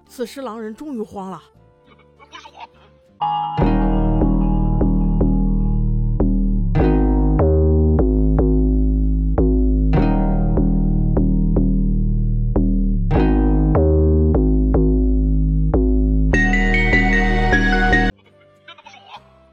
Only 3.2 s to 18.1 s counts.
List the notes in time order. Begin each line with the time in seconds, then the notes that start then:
Already playing: D#3 G#3 B3 D#4
3.22 G#5
3.57 D#3 F#3
3.62 D#1 A#3
3.66 D#4
4.21 D#1
4.81 D#1
5.21 D#1
6.20 D#1
6.60 C#1
6.75 D#3 G#3
6.80 G#1 B3
6.84 D#4
7.39 D#2
7.99 G#1
8.39 G#1
9.38 G#1
9.93 D#3 F#3
9.98 D#1 A#3
10.02 D#4
10.57 D#1
11.17 D#1
11.56 D#1
12.56 D#1
12.96 C#1
13.11 D#3 G#3
13.15 G#1 B3
13.19 D#4
13.75 D#2
14.35 G#1
14.74 G#1
15.74 G#1
16.33 D#1 D#4 F#4 A#4 F#5 A#6
16.53 B6
16.74 C#7
16.93 D#1 B6
17.13 A#6
17.52 D#1 G#6
17.72 F#6
17.92 D#1 A#6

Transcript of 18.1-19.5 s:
真的不是我，